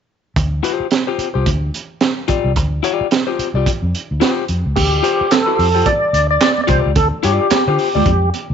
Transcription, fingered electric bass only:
0.36 D2
0.80 muted fingered electric bass stroke
1.18 muted fingered electric bass stroke
1.35 C2
1.46 D2
2.29 muted fingered electric bass stroke
2.44 C2
2.57 D2
3.01 muted fingered electric bass stroke
3.39 muted fingered electric bass stroke
3.54 C2
3.66 muted fingered electric bass stroke
3.82 F2
4.11 D2
4.49 F2
4.66 C#2
4.76 D2
5.21 muted fingered electric bass stroke
5.59 F2
6.13 D2
6.69 C2
6.86 C#2
6.96 D2
7.24 G2
7.52 muted fingered electric bass stroke
7.67 D3
7.95 D2
8.06 F2
8.50 D2

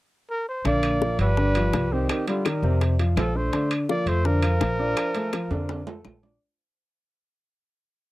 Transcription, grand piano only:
0.65 D3 D4
1.02 F3 F4
1.37 D3 D4
1.56 F3 F4
1.92 C4 C5
2.27 G3 G4
2.46 D#3 D#4
2.63 C3 C4
2.99 F3 F4
3.35 D4 D5
3.53 D3 D4
3.89 F3 F4
4.24 D3 D4
4.43 F3 F4
4.79 D4 D5
5.15 A3 A4
5.33 F3 F4
5.51 D3 D4
5.87 A3 A4
6.23 D4 D5

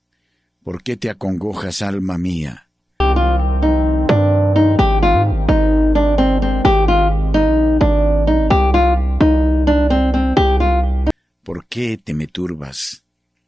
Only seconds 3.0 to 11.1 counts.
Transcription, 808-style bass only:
Already playing: C2
4.09 G2
4.79 G#1
5.14 G#2
5.31 G#1
5.49 G#1
6.65 G#1
7.46 A#1
7.81 G#1
8.28 A#1
8.39 G#1
8.51 C2
9.21 C2
10.37 C2

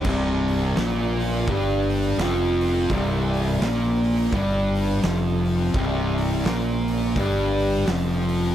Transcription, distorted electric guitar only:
0.05 C2 C3
0.77 A#2 A#3
1.49 G2 G3
2.20 F2 F3
2.91 C2 C3
3.62 A#2 A#3
4.34 G2 G3
5.04 F2 F3
5.75 C2 C3
6.46 A#2 A#3
7.17 G2 G3
7.88 F2 F3

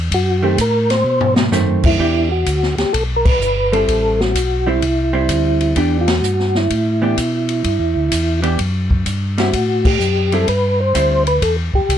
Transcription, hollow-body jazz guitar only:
0.42 D#3 A3 C4
1.52 D#3 A3 C4
1.99 E3 B3 D4 G4
3.72 G3 C4 E4
4.67 G3 C4 E4
5.13 G3 C4 E4
5.76 E3 B3 D4 G4
7.02 E3 B3 D4 G4
8.42 E3 B3 D4 G4
9.38 G3 C4 E4
10.32 G3 C4 E4
10.95 G3 C4 E4

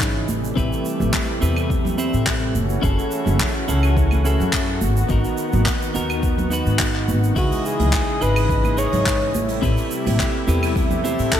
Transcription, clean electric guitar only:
Already playing: D#4 E4 G#4 C#5
0.56 C4 E4 G4 B4
1.41 C4 E4 G4 B4
1.98 C4 E4 G4 C5
2.82 C#4 E4 G#4 A4
3.68 C#4 E4 G#4 A4
4.24 C#4 E4 G#4 A4
5.09 B3 D#4 F#4 A#4
5.94 B3 D#4 F#4 A#4
6.50 B3 D#4 F#4 B4
7.35 D#4 E4 G#4 B4
8.21 D#4 E4 G#4 B4
8.77 D#4 E4 G#4 C#5
9.62 C4 E4 G4 B4
10.47 C4 E4 G4 B4
11.04 C4 E4 G4 C5

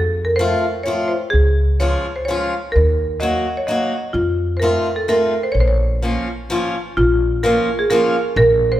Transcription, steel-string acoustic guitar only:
0.39 F3 A3 C4 F4
0.86 F3 A3 C4 F4
1.80 F3 G#3 C#4 F4
2.28 F3 G#3 C#4 F4
3.20 F#3 A#3 D#4 F#4
3.68 F#3 A#3 D#4 F#4
4.62 A3 C4 D#4 F4
5.08 A3 C4 D#4 F4
6.02 F3 A#3 C#4 F4
6.50 F3 A#3 C#4 F4
7.44 F3 A#3 C#4 F4
7.90 F3 A#3 C#4 F4

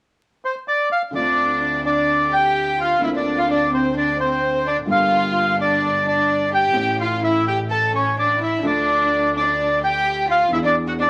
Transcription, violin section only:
1.14 D4
1.85 D4
2.32 G4
2.80 F4
3.03 E4
3.15 D4
3.38 F4
3.49 D4
3.72 C4
3.96 D4
4.19 C4
4.66 D4
4.90 F4
5.61 D4
6.06 D4
6.54 G4
7.01 F4
7.24 E4
7.47 G4
7.70 A4
7.94 C#4
8.18 D4
8.40 E4
8.64 D4
9.36 D4
9.84 G4
10.30 F4
10.53 E4
10.64 D4
10.87 F#4
11.00 D4

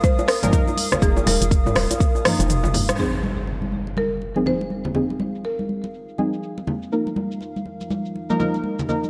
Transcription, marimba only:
0.04 C5
0.28 A#4
1.03 G#4
1.27 A#4
3.00 G#4
3.98 A#4
4.47 C5
5.45 A#4

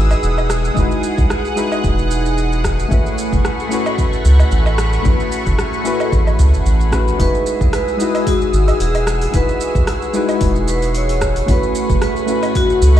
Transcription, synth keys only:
Already playing: G#3 D#4 E4 F#4 B4
0.74 G#3 D#4 E4
0.78 F#4 B4
1.56 G#3 D#4 E4 F#4 B4
2.88 A3 C#4 E4 F#4
2.94 B4
3.69 A3 C#4 E4
3.73 F#4 B4
5.02 A3 C#4 E4
5.07 F#4 B4
5.84 A3 C#4 E4 F#4 B4
6.92 A3 C#4 E4 F#4 B4
7.17 G#3 D#4 E4 F#4
7.23 B4
7.97 G#3 D#4 E4
8.02 F#4 B4
9.31 G#3 D#4 E4 F#4
9.37 B4
10.13 G#3 D#4 E4 F#4 B4
11.46 A3 C#4 E4
11.50 F#4 B4
12.26 A3 C#4 E4
12.30 F#4 B4

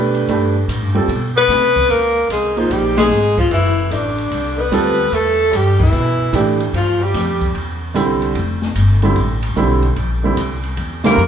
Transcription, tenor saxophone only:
1.36 B3
1.90 A#3
2.30 G#3
2.57 F3
2.70 G3
2.97 G#3
3.38 F3
3.51 E3
3.91 D3
4.58 B3
5.13 A3
5.53 G3
5.79 E3
6.75 F3
7.01 G3
11.05 A#3

